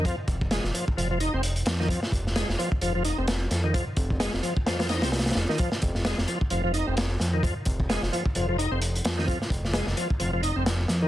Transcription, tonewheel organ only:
X:1
M:4/4
L:1/16
Q:"Swing 16ths" 1/4=130
K:Fm
V:1 name="Tonewheel organ" clef=bass
F, z3 A, z F, z F, F, E C z3 E, | F, z3 A, z F, z F, F, E C z3 E, | F, z3 A, z F, z F, F, E C z3 E, | F, z3 A, z F, z F, F, E C z3 E, |
F, z3 A, z F, z F, F, E C z3 E, | F, z3 A, z F, z F, F, E C z3 E, |]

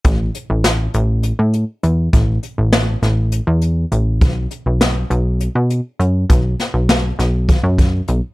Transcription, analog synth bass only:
X:1
M:7/8
L:1/16
Q:1/4=101
K:Bdor
V:1 name="Analog synth bass" clef=bass
A,,,2 z A,,,3 A,,,3 A,,2 z E,,2 | A,,,2 z A,,,3 A,,,3 E,,3 A,,,2 | B,,,2 z B,,,3 B,,,3 B,,2 z F,,2 | B,,,2 z B,,,3 B,,,3 F,,3 B,,, z |]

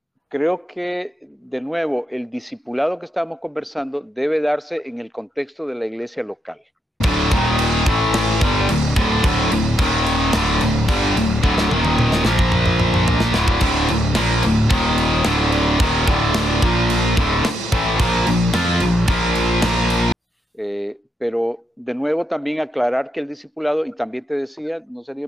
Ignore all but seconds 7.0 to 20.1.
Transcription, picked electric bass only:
X:1
M:4/4
L:1/8
Q:1/4=110
K:Dphr
V:1 name="Picked electric bass" clef=bass
D,,, E,,,2 A,,,2 G,,, D,,, D,,, | D,,, D,,, E,,,2 D,,, D,,, G,,, D,,, | D,,, E,,,2 B,,,4 D,,, | D,,, D,,, B,,, D,,, E,,,2 D,,,2 |
E,,, D,,,2 B,,,2 D,,, z A,,, | B,,, B,,, F,, B,,, B,,,2 B,,,2 |]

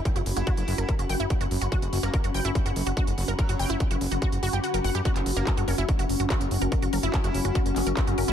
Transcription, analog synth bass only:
X:1
M:4/4
L:1/16
Q:1/4=144
K:F#
V:1 name="Analog synth bass" clef=bass
z F,,, F,,, F,,, z F,,, F,,, F,,, z F,,, F,,, F,,, z F,,, F,,, F,,, | z F,,, F,,, F,,, z F,,, F,,, F,,, z F,,, F,,, F,,, z F,,, F,,, F,,, | z F,,, F,,, F,,, z F,,, F,,, F,,, z F,,, F,,, F,,, z F,,, F,,, F,, | z F,,, F,,, F,,, z F,,, F,,, F,,, z F,,, F,,, F,,, z F,,, F,,, F,,, |
z F,,, F,,, F,,, z F,,, F,,, F,,, z F,,, F,,, F,,, z F,,, F,,, F,,, |]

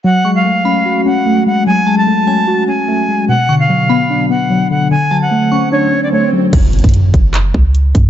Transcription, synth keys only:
X:1
M:4/4
L:1/8
Q:1/4=148
K:F#m
V:1 name="Synth keys"
F, G, A, C F C A, G, | F, G, A, C F C A, G, | B,, D, F, B, D B, F, D, | D, F, A, C D C A, F, |
z8 |]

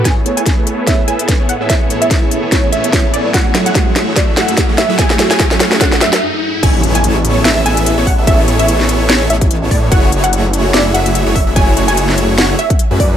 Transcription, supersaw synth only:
X:1
M:4/4
L:1/16
Q:"Swing 16ths" 1/4=146
K:A
V:1 name="Supersaw synth"
[B,EGAc]2 [B,EGAc]6 [B,EGAe]2 [B,EGAe]3 [B,EGAc] z [B,EGAe] | [B,EGAc]2 [B,EGAc]8 [B,EGAc]4 [B,EGAc]2 | [A,EFGc]2 [A,EFGc]6 [A,EFGe]2 [A,EFGe]3 [A,EFGc] z [A,EFGe] | [A,EFGc]2 [A,EFGc]8 z6 |
[B,EGAc]2 [B,EGAc]6 [B,EGAe]2 [B,EGAe]3 [B,EGAc] z [B,EGAe] | [B,EGAc]2 [B,EGAc]8 [B,EGAc]4 [B,EGAc]2 | [A,EFGc]2 [A,EFGc]6 [A,EFGe]2 [A,EFGe]3 [A,EFGc] z [A,EFGe] | [A,EFGc]2 [A,EFGc]8 z3 [A,EFGB]3 |]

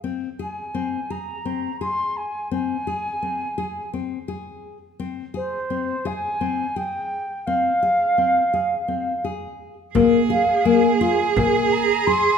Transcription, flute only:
X:1
M:7/8
L:1/8
Q:1/4=85
K:Ab
V:1 name="Flute"
z a2 b2 c' a | a4 z3 | z c2 a2 g2 | f4- f z2 |
z f a a a b c' |]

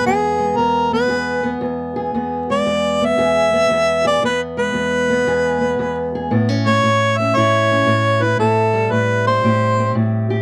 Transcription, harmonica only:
X:1
M:4/4
L:1/8
Q:"Swing" 1/4=115
K:Emix
V:1 name="Harmonica"
G2 ^A B3 z2 | z d2 e4 d | B B6 z | z c2 e c3 B |
A2 B =c3 z2 |]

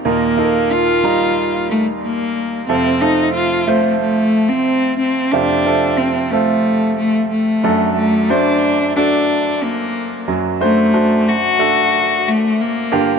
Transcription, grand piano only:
X:1
M:4/4
L:1/8
Q:1/4=91
K:Dphr
V:1 name="Grand piano"
[B,EFB] [B,EFAB]2 [G,EFb]3 z2 | [A,CFA] [A,CFA]2 [A,CFc]3 z2 | [A,CFG] [A,CFA]2 [A,CFA]3 z [A,D^FA]- | [A,D^FA] [A,DFc]2 [DFA]3 z2 |
[A,D^Fc] [A,DFc]2 [A,DFA]3 z [B,D=FG] |]
V:2 name="Grand piano" clef=bass
[E,,B,,]8 | [F,,C,]8 | [F,,C,]6- [F,,C,] [^F,,^F,]- | [^F,,^F,]6- [F,,F,] [F,,F,]- |
[^F,,^F,]6- [F,,F,] [G,,D,] |]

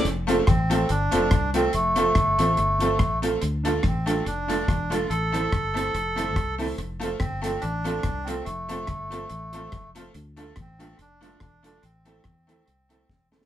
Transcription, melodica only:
X:1
M:4/4
L:1/8
Q:"Swing" 1/4=143
K:F
V:1 name="Melodica"
z2 C2 D3 C | A,6- A, z | z2 C2 D3 F | A6- A z |
z2 C C D3 C | A,6- A, z | z2 C2 D2 D D | C6- C z |]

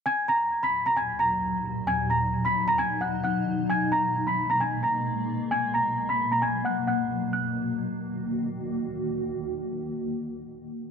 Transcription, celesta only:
X:1
M:4/4
L:1/16
Q:1/4=132
K:Ebm
V:1 name="Celesta"
[aa']2 [bb']3 [c'c'']2 [bb'] [aa']2 [bb']6 | [aa']2 [bb']3 [=b=b']2 [_b_b'] [aa']2 [^f^f']2 [ff']4 | [aa']2 [bb']3 [c'c'']2 [bb'] [aa']2 [bb']6 | [aa']2 [bb']3 [c'c'']2 [bb'] [aa']2 [gg']2 [gg']4 |
g'12 z4 | z16 |]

